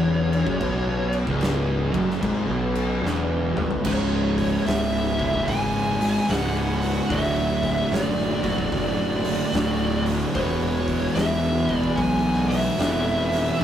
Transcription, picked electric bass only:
Already playing: E1
0.47 F#1
0.61 B1
1.27 C#1
1.94 F#1
2.23 G#1
2.49 B1
3.02 E1
3.55 G1
3.85 C#1
4.65 C#1
5.48 G#1
6.28 C#1
7.11 D1
7.91 F#1
8.72 F#1
9.53 D1
10.35 E1
11.16 E1
11.97 B1
12.78 F1

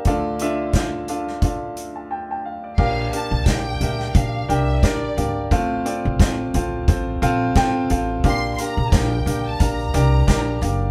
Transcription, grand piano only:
0.07 D2 D3 D4 F4 A4 F5
0.41 D4 F4 A4 E5
0.75 D4 F4 A4 F5
1.09 D4 F4 A4 F5
1.43 D4 F4 A4 F5
1.96 A5
2.11 G5 A5
2.31 G5 A5
2.45 F5
2.64 D5
2.78 A#2 D4 G4 A#4 F5
3.13 D4 G4 A#4 F5
3.47 D4 G4 A#4 F5
3.81 D4 G4 A#4 E5
4.15 D4 G4 A#4 F5
4.49 D4 G4 A#4 G5
4.84 D4 G4 A#4 D5
5.17 D4 G4 A#4 F5
5.52 A2 C4 F4 A4 F5
5.85 C4 F4 A4 D5
6.19 C4 F4 A4 F5
6.55 C4 F4 A4 F5
6.89 C4 F4 A4 C5
7.22 C4 F4 A4 F5
7.56 C4 F4 A4 G5
7.91 C4 F4 A4 F5
8.24 A#2 D4 G4 A#4 F5
8.59 D4 G4 A#4 F5
8.92 D4 G4 A#4 F5
9.26 D4 G4 A#4 F5
9.60 D4 G4 A#4 F5
9.94 D4 G4 A#4 D5
10.27 D4 G4 A#4 D5
10.61 D4 G4 A#4 F5

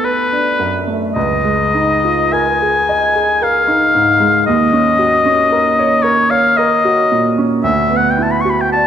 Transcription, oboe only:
0.05 B4
1.14 D#5
2.33 G#5
3.43 F5
4.46 D#5
6.03 C#5
6.30 F5
6.57 D#5
7.64 E5
7.97 F#5
8.11 G5
8.23 A5
8.31 B5
8.41 C#6
8.50 B5
8.61 G5
8.72 A5

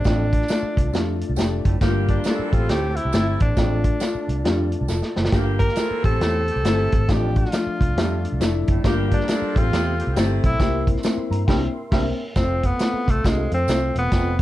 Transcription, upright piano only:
0.05 A3 D4 F4
0.50 A3 D4 F4
0.93 A3 D4 F4
1.36 A3 D4 G4
1.81 G3 A#3 F4
2.25 G3 A#3 F4
2.52 A3 C4 G4
3.13 A3 C4 G4
3.56 G#3 D4 F4
3.61 A3
4.00 A3 D4 F4
4.44 A3 D4 F4
4.88 F4 A4
5.15 A4 C5
5.32 A#3 F4 G4
5.77 A#3 F4 G4
6.04 A3 C4 G4
6.64 A3 C4 A4
7.08 A3 D4 F4
7.53 A3 D4 F4
7.97 G3 D4 E5
8.02 A3
8.40 A3 D4 E4
8.84 G3 A#3 F4
9.29 G3 A#3 F4
9.56 A3 C4 G4
10.16 A3 C4 G4
10.59 A#3 C4 E4
11.03 A#3 C4 E4
11.31 A#5
11.47 A#3 C4 E4 G5
11.92 A#3 C4 E5
12.36 A3 C4 F4
12.80 A3 C4 F4
13.24 A3 C4 F4
13.68 A3 C4 E4
13.74 F4
14.12 A3 C4 F4

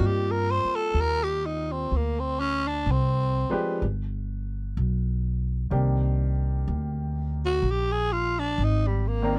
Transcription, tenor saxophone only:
0.06 G4
0.31 A#4
0.51 C5
0.75 A4
1.00 A#4
1.23 G4
1.46 D#4
1.72 C4
1.96 A#3
2.20 C4
2.40 C#4
2.67 D4
2.92 C4
7.45 F#4
7.71 G4
7.92 G#4
8.13 F4
8.39 D4
8.64 D#4
8.87 G3
9.07 A#3

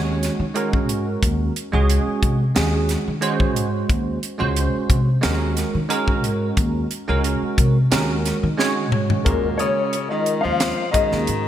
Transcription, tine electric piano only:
Already playing: G#3 C#4 F#4 C#5
0.54 G#3 C#4 F#4 A#4
1.72 G#3 C#4 F#4 G#4
2.55 G#3 C#4 F#4 G#4
3.21 G#3 C#4 F#4 C5
4.38 G#3 C#4 F#4 C5
5.21 G#3 C#4 F#4 A#4
5.89 G#3 C#4 F#4 A#4
7.08 G#3 C#4 F#4 A#4
7.91 G#3 C#4 F#4 A#4
8.57 G#3 C#4 F#4 C#5
9.25 G#3 C#4 F#4 A#4
10.11 G#3 C#4 F4 A#4
10.93 G#3 C#4 F#4 G#4

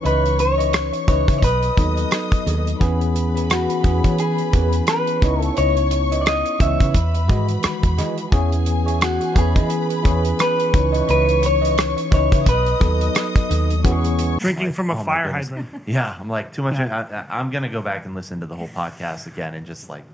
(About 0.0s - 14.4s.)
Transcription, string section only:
Already playing: C#5 C#6
1.42 D#5 D#6
2.81 B4 B5
5.22 C#5 C#6
6.94 B4 B5
8.32 G#4 G#5
9.35 B4 B5
10.73 C#5 C#6
12.46 D#5 D#6
13.84 C#5 C#6

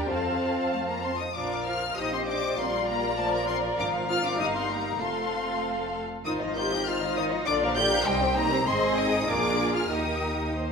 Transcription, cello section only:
0.10 C4
0.73 A3
0.88 A#3
1.04 C4
1.20 D#4
1.36 D4
1.67 F4
1.98 D#4
2.13 C4
2.29 D4
2.59 C4
2.90 A#3
3.19 A3
3.35 A#3
3.49 C4
3.79 D4
4.10 F4
4.24 D4
4.40 D#4
4.55 C4
4.70 A#3
5.01 C4
6.26 D#4
6.56 G4
6.87 F4
7.17 D#4
7.48 D4
7.78 G4
8.07 G3
8.37 A#3
8.67 C4
8.97 D#4
9.28 D4
9.74 F4
9.90 D#4

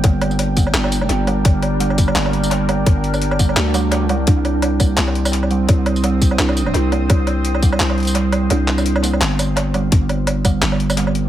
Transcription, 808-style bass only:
0.04 G1
0.74 G1
1.09 G1
1.45 G1
2.15 G1
2.87 G1
3.56 D2
4.05 C#2
4.27 C2
4.98 C2
5.69 C2
6.39 C2
6.74 C2
7.10 C2
7.80 C2
8.51 C2
9.21 G1
9.92 G1
10.62 G1

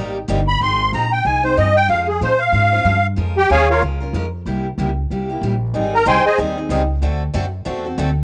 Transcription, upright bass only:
Already playing: G#1
0.29 G1
0.60 G#1
0.92 A#1
1.25 C2
1.57 G2
1.89 F2
2.21 A#2
2.52 G#2
2.84 G2
3.17 F2
3.50 D#2
3.82 C#2
4.13 F2
4.46 C2
4.78 C#2
5.11 C2
5.42 A#1
5.74 G#1
6.06 C2
6.25 muted upright bass stroke
6.38 D#2
6.69 C#2
7.02 D2
7.34 F#2
7.66 E2
7.98 D2

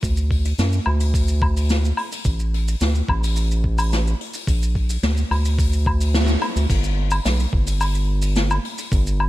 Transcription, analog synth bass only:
0.03 D2
0.59 F#2
0.87 D2
2.25 A1
2.81 D2
3.09 A1
4.47 A#1
5.03 D2
5.31 D2
6.56 D2
6.70 G1
7.25 B1
7.53 G1
8.92 G1

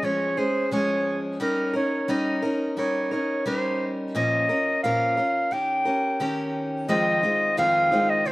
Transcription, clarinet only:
0.04 C#5
0.38 C5
0.73 C#5
1.42 A#4
1.76 C#5
2.10 D#5
2.79 C#5
3.12 C#5
3.47 C5
4.15 D#5
4.84 F5
5.53 G5
6.89 D#5
7.59 F5
8.10 D#5
8.27 C5

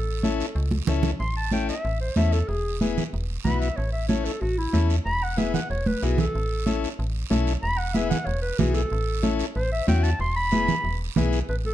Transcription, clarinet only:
Already playing: A4
1.20 C6
1.37 A5
1.53 G5
1.69 E5
2.01 C5
2.17 E5
2.33 A4
2.48 G#4
3.44 B5
3.60 E5
3.76 C#5
3.93 E5
4.08 C#5
4.25 A4
4.41 F#4
4.58 E4
5.06 B5
5.23 F#5
5.38 E5
5.54 F#5
5.70 C#5
5.87 B4
6.04 F#4
6.20 A4
7.63 B5
7.78 F#5
7.94 E5
8.10 F#5
8.25 C#5
8.42 B4
8.58 F#4
8.74 A4
9.56 C5
9.72 E5
9.88 G5
10.03 A5
10.21 C6
10.36 B5
11.49 B4
11.66 A4

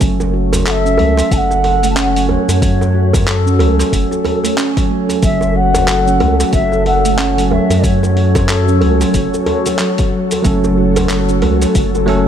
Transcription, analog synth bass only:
0.01 F#1
0.98 C#2
1.31 F#1
2.49 F#2
3.60 C#2
3.92 F#1
5.23 F#1
6.20 C#2
6.53 F#1
7.70 F#2
8.81 C#2
9.14 F#1
10.45 F#1
11.42 C#2
11.75 F#1

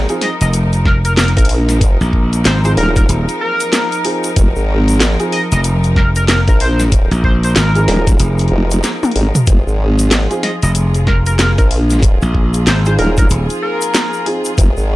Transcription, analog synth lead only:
0.22 D#5
0.41 D#5
0.86 A#4
1.05 A#4
1.17 A#4
1.37 A#4
2.46 C5
2.65 C5
2.78 A#4
2.97 A#4
3.41 A#4
5.33 D#5
5.52 D#5
5.97 A#4
6.16 A#4
6.29 A#4
6.49 A#4
6.61 C5
7.24 C5
7.44 C5
7.57 A#4
10.43 D#5
10.63 D#5
11.07 A#4
11.27 A#4
11.39 A#4
11.58 A#4
12.67 C5
12.86 C5
12.99 A#4
13.18 A#4
13.62 A#4

